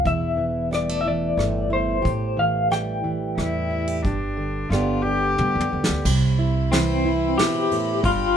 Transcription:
0.04 1.34 E1 medium
0.04 2.04 E2 medium
0.04 1.69 E4 medium
0.04 0.68 E5 medium
0.04 kick medium
0.04 closed hi-hat soft
0.37 1.05 E3 medium
0.71 0.89 G3 medium
0.71 1.00 D5 medium
0.71 cross-stick medium
0.71 closed hi-hat soft
0.89 1.36 A3 soft
1.01 1.06 E5 medium
1.05 2.01 E3 medium
1.05 1.73 D5 medium
1.37 2.00 G1 medium
1.37 2.00 A3 medium
1.37 cross-stick medium
1.37 closed hi-hat soft
1.70 2.02 E4 medium
1.70 2.41 C5 medium
2.02 3.34 A1 medium
2.02 4.03 A2 medium
2.02 3.70 G4 medium
2.02 kick medium
2.02 closed hi-hat soft
2.37 3.03 E3 medium
2.37 2.71 F5 medium
2.70 3.38 G3 medium
2.70 5.34 G5 medium
2.70 cross-stick medium
2.70 closed hi-hat soft
3.04 4.00 E3 medium
3.38 4.00 E2 medium
3.38 4.71 G3 medium
3.38 4.04 E4 medium
3.38 cross-stick medium
3.38 closed hi-hat soft
3.71 3.88 E4 medium
3.88 4.03 G4 soft
4.03 4.67 G1 medium
4.03 4.67 G2 medium
4.03 4.71 D4 medium
4.03 4.67 G4 medium
4.03 kick medium
4.03 closed hi-hat soft
4.37 4.70 D3 medium
4.69 5.34 G1 medium
4.69 6.01 G2 medium
4.69 5.04 D3 medium
4.69 5.38 B3 medium
4.69 6.02 D4 medium
4.69 5.03 F4 medium
4.69 cross-stick medium
4.69 closed hi-hat soft
4.74 6.02 G4 medium
5.02 5.71 D3 medium
5.02 6.03 G4 loud
5.38 5.53 G2 medium
5.38 6.01 B3 medium
5.38 high tom soft
5.55 5.70 F2 medium
5.60 mid tom soft
5.72 5.87 E2 medium
5.72 6.05 D3 medium
5.84 snare medium
5.89 6.04 D2 medium
6.05 7.33 C2 medium
6.05 6.71 C3 medium
6.05 8.01 E4 medium
6.05 8.01 C5 medium
6.05 8.36 B5 medium
6.05 kick medium
6.05 crash medium
6.39 7.04 E4 medium
6.72 7.99 E3 medium
6.72 7.39 C4 medium
6.72 snare medium
6.72 ride medium
7.05 8.04 E4 medium
7.38 7.71 B2 medium
7.38 7.99 G4 loud
7.38 snare medium
7.38 ride soft
7.71 8.04 A2 medium
7.71 ride soft
8.02 8.36 G1 medium
8.02 8.36 G2 medium
8.02 8.36 F4 medium
8.02 8.36 G4 medium
8.02 8.36 G5 medium
8.02 kick medium
8.02 ride soft

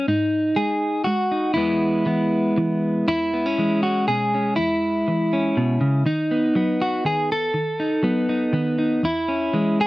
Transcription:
0.08 0.52 G#2 medium
0.08 1.06 D#4 medium
0.56 1.01 G#3 medium
0.56 1.04 G#4 medium
1.04 1.51 G#3 medium
1.04 1.53 F#4 loud
1.32 1.53 D#4 soft
1.54 2.01 E2 medium
1.54 2.05 E3 soft
1.54 3.58 G#3 soft
1.54 2.06 B3 soft
1.54 3.07 E4 medium
2.06 2.52 E3 medium
2.06 3.32 B3 soft
2.58 3.03 E3 medium
3.08 3.53 E2 medium
3.08 3.83 E4 loud
3.33 3.46 B3 soft
3.46 4.33 C#4 soft
3.58 4.03 E3 medium
3.58 6.06 G#3 soft
3.83 4.07 F#4 medium
4.08 4.53 B2 medium
4.08 4.56 G#4 loud
4.34 4.56 C#4 soft
4.56 5.03 E2 medium
4.56 6.04 E4 medium
5.08 5.52 E3 medium
5.33 6.03 C#4 soft
5.57 5.80 B2 medium
5.81 6.05 C#3 medium
6.06 6.50 D#3 medium
6.06 7.29 D#4 medium
6.31 6.56 B3 soft
6.55 7.00 F#3 medium
6.55 7.51 B3 soft
6.82 7.05 F#4 medium
7.05 7.49 D#3 medium
7.05 7.30 G#4 loud
7.32 9.05 A4 loud
7.54 7.98 D#3 medium
7.80 8.29 D#4 soft
8.03 8.48 F#3 medium
8.03 8.53 B3 soft
8.29 8.78 D#4 soft
8.53 8.98 D#3 medium
8.53 9.01 B3 soft
8.78 9.06 D#4 soft
9.03 9.49 E2 medium
9.03 9.80 E4 medium
9.28 9.86 C#4 soft
9.54 9.86 E3 medium
9.54 9.86 G#3 soft
9.81 9.86 G#4 medium

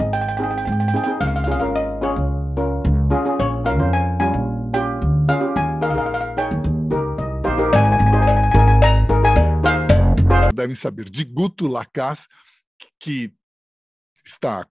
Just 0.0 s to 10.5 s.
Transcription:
0.00 0.64 G#1 medium
0.00 0.17 C4 medium
0.00 0.18 D#4 medium
0.00 0.18 G#4 medium
0.00 0.07 D#5 soft
0.13 0.20 G5 medium
0.21 0.27 G5 medium
0.28 0.36 G5 medium
0.37 0.72 C4 medium
0.37 0.72 D#4 medium
0.37 0.72 G#4 medium
0.37 0.42 G5 medium
0.44 0.49 G5 medium
0.51 0.56 G5 medium
0.58 0.64 G5 medium
0.65 0.93 G#2 medium
0.65 0.71 G5 soft
0.72 0.79 G5 medium
0.80 0.87 G5 medium
0.88 0.95 G5 medium
0.94 1.02 C4 medium
0.94 1.02 D#4 medium
0.94 1.02 G#4 medium
0.94 1.03 G5 medium
1.04 1.21 C4 medium
1.04 1.21 D#4 medium
1.04 1.11 G5 medium
1.08 1.21 G#4 medium
1.21 1.62 C#2 medium
1.21 1.26 F5 medium
1.27 1.35 F5 medium
1.36 1.43 F5 medium
1.44 1.56 C#4 medium
1.44 1.56 F4 medium
1.44 1.56 G#4 medium
1.44 1.50 F5 medium
1.52 1.58 F5 medium
1.60 2.14 G#1 medium
1.60 1.86 C#4 medium
1.60 1.86 F4 medium
1.60 1.86 A#4 medium
1.60 1.67 F5 medium
1.76 2.04 D#5 medium
2.01 2.35 C#4 medium
2.01 2.35 F4 medium
2.01 2.35 G#4 medium
2.01 2.80 C#5 medium
2.16 2.81 C#2 medium
2.57 2.90 C#4 medium
2.57 2.90 F4 medium
2.57 2.90 A#4 medium
2.85 3.10 C#2 medium
3.10 3.19 C#4 medium
3.10 3.19 F4 medium
3.10 3.20 G#4 medium
3.25 3.39 C#4 medium
3.25 3.39 F4 medium
3.25 3.39 G#4 medium
3.39 3.80 A#1 medium
3.39 3.67 C#5 medium
3.65 3.73 C#4 medium
3.65 3.74 F4 medium
3.65 3.74 A#4 medium
3.65 3.94 F5 medium
3.78 4.31 F2 medium
3.78 4.03 C#4 medium
3.78 4.04 F4 medium
3.78 4.04 C5 medium
3.93 4.18 G#5 medium
4.19 4.53 G3 medium
4.19 4.52 C#4 medium
4.19 4.53 F4 medium
4.19 4.76 G#5 medium
4.34 4.98 A#1 medium
4.73 5.07 C#4 medium
4.73 5.07 F4 medium
4.73 5.07 G4 medium
4.73 5.30 G5 medium
5.02 5.27 D2 medium
5.28 5.37 C#4 medium
5.28 5.37 F4 medium
5.28 5.37 G#4 medium
5.28 5.57 F5 medium
5.40 5.55 C#4 medium
5.40 5.55 F4 medium
5.40 5.55 G4 medium
5.56 5.97 D#2 medium
5.56 5.84 G#5 medium
5.81 5.90 D#4 medium
5.81 5.91 G#4 medium
5.81 5.91 A#4 medium
5.81 5.89 F5 medium
5.90 5.97 F5 medium
5.95 6.48 A#1 medium
5.95 6.20 D#4 medium
5.95 6.20 G#4 medium
5.95 6.21 A#4 medium
5.95 6.05 F5 medium
6.06 6.13 F5 medium
6.14 6.20 F5 medium
6.21 6.29 F5 medium
6.37 6.64 D#4 medium
6.37 6.65 G#4 medium
6.37 6.65 C#5 medium
6.37 7.42 G5 medium
6.51 6.64 D#2 medium
6.64 6.90 D#2 medium
6.91 7.16 C#2 medium
6.91 7.24 D#4 medium
6.91 7.24 G4 medium
6.91 7.24 A#4 medium
7.19 7.43 C2 medium
7.19 7.44 D#5 medium
7.44 7.71 A#1 medium
7.44 7.53 D#4 medium
7.44 7.54 G4 medium
7.44 7.54 C5 medium
7.44 7.70 F5 medium
7.58 7.72 D#4 medium
7.58 7.73 G4 medium
7.58 7.73 A#4 medium
7.73 7.99 G#1 loud
7.73 7.82 G#5 medium
7.73 cowbell medium
7.84 7.90 G#5 medium
7.92 7.98 G#5 medium
7.99 8.51 G#1 medium
7.99 8.05 G#5 medium
8.06 8.12 G#5 medium
8.12 8.37 D#4 medium
8.12 8.38 G#4 medium
8.12 8.38 C5 medium
8.12 8.20 G#5 medium
8.22 8.28 G#5 medium
8.27 8.35 G#5 medium
8.27 cowbell medium
8.36 8.42 G#5 medium
8.43 8.50 G#5 medium
8.51 9.06 G#1 loud
8.51 8.87 D#4 medium
8.51 8.87 G#4 medium
8.51 8.87 A#4 medium
8.51 8.57 G#5 medium
8.59 8.65 G#5 medium
8.68 8.73 G#5 medium
8.82 9.24 A#5 loud
8.82 cowbell loud
9.09 9.34 G#1 medium
9.09 9.17 D#4 medium
9.09 9.17 G#4 medium
9.09 9.17 A#4 medium
9.23 9.47 D#4 medium
9.23 9.47 G#4 medium
9.23 9.47 A#4 medium
9.23 9.65 G#5 loud
9.36 9.87 D#2 loud
9.36 cowbell medium
9.63 9.90 D#4 medium
9.63 9.90 G#4 medium
9.63 9.90 C5 medium
9.63 10.51 F5 medium
9.89 10.15 F1 loud
9.89 cowbell medium
10.17 10.51 F1 loud
10.30 10.51 F4 medium
10.30 10.51 G#4 medium
10.30 10.51 C5 loud
10.43 cowbell medium

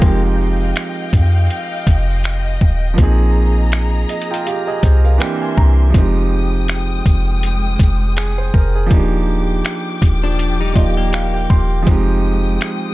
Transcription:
0.00 0.73 F1 loud
0.00 2.92 F3 medium
0.00 2.93 G#3 medium
0.00 0.22 A#3 medium
0.00 2.94 C4 medium
0.00 0.21 G4 medium
0.00 0.21 A#4 medium
0.00 5.16 D#5 medium
0.00 2.95 F5 medium
0.00 2.95 G5 medium
0.00 kick loud
0.00 closed hi-hat medium
0.04 2.95 D#4 medium
0.04 2.96 G4 medium
0.76 finger snap loud
0.76 closed hi-hat medium
1.13 1.49 F2 loud
1.13 kick loud
1.13 closed hi-hat medium
1.50 closed hi-hat medium
1.87 2.58 F1 loud
1.87 kick medium
1.87 closed hi-hat medium
2.24 finger snap loud
2.24 closed hi-hat medium
2.61 2.97 D#1 loud
2.61 kick medium
2.94 5.14 F3 medium
2.94 5.15 A#3 medium
2.98 4.05 A#1 loud
2.98 5.16 C4 medium
2.98 5.18 D#4 medium
2.98 5.18 G#4 medium
2.98 5.18 A#5 medium
2.98 kick loud
2.98 closed hi-hat medium
3.03 4.09 G#4 medium
3.72 finger snap loud
3.72 closed hi-hat medium
4.09 4.29 D#5 medium
4.09 closed hi-hat medium
4.22 closed hi-hat medium
4.31 4.46 F4 medium
4.31 4.45 G5 medium
4.31 closed hi-hat medium
4.46 4.67 G4 medium
4.46 4.66 F5 medium
4.46 closed hi-hat medium
4.67 4.82 G#4 medium
4.67 5.02 D#5 medium
4.83 5.19 C2 loud
4.83 5.04 C5 medium
4.83 kick medium
4.83 closed hi-hat medium
5.04 5.40 A#4 medium
5.04 5.19 F5 medium
5.18 5.93 E3 medium
5.18 5.94 A#3 medium
5.18 5.93 C4 medium
5.18 5.95 D4 medium
5.18 5.94 A#4 medium
5.18 5.94 E5 medium
5.18 5.40 G5 medium
5.18 5.94 C6 medium
5.18 finger snap loud
5.18 closed hi-hat medium
5.22 5.95 G4 medium
5.42 5.56 G#5 medium
5.57 5.93 C2 loud
5.57 5.92 A#5 medium
5.57 kick loud
5.90 7.74 F3 medium
5.90 7.75 G#3 medium
5.94 7.02 F1 loud
5.94 8.88 G#3 medium
5.94 7.76 C4 medium
5.94 7.77 D#4 medium
5.94 8.88 G5 medium
5.94 8.88 D#6 medium
5.94 kick loud
5.94 closed hi-hat medium
5.99 7.78 G4 medium
6.68 finger snap loud
6.68 closed hi-hat medium
7.06 7.77 F1 loud
7.06 kick loud
7.06 closed hi-hat medium
7.43 closed hi-hat medium
7.79 8.51 F1 medium
7.79 kick medium
7.79 closed hi-hat medium
8.17 8.37 G#4 medium
8.17 finger snap loud
8.17 closed hi-hat medium
8.38 8.53 C5 medium
8.54 8.90 F1 loud
8.54 8.74 A#4 medium
8.54 kick loud
8.75 9.10 G#4 medium
8.86 10.70 F3 medium
8.86 10.71 A#3 medium
8.91 9.62 D#1 loud
8.91 10.72 D4 medium
8.91 10.74 D#4 medium
8.91 11.84 G4 medium
8.91 11.84 G5 medium
8.91 11.84 D6 medium
8.91 kick loud
8.91 closed hi-hat medium
8.95 10.75 G4 medium
9.65 finger snap loud
9.65 closed hi-hat medium
10.02 10.73 D#1 loud
10.02 kick loud
10.02 closed hi-hat medium
10.24 10.59 F3 medium
10.24 10.59 D4 medium
10.39 closed hi-hat medium
10.61 10.76 G3 medium
10.61 10.75 D#4 medium
10.74 11.47 D#1 loud
10.74 11.81 F3 medium
10.74 11.87 A#3 medium
10.74 11.88 D#4 medium
10.74 10.96 F4 medium
10.74 11.87 D5 medium
10.74 11.10 D#5 medium
10.74 kick medium
10.74 closed hi-hat medium
10.78 11.88 G4 medium
10.97 11.83 A#3 medium
10.97 11.83 G4 medium
11.13 11.33 F5 medium
11.13 finger snap loud
11.13 closed hi-hat medium
11.34 11.49 G5 medium
11.50 11.86 D#1 loud
11.50 11.84 C6 medium
11.50 kick loud
11.82 12.94 F3 medium
11.82 12.94 G#3 medium
11.87 12.58 F1 loud
11.87 12.94 G#3 medium
11.87 12.94 C4 medium
11.87 12.94 D#4 medium
11.87 12.94 G5 medium
11.87 12.94 D#6 medium
11.87 kick loud
11.87 closed hi-hat medium
11.91 12.94 G4 medium
12.61 finger snap loud
12.61 closed hi-hat medium

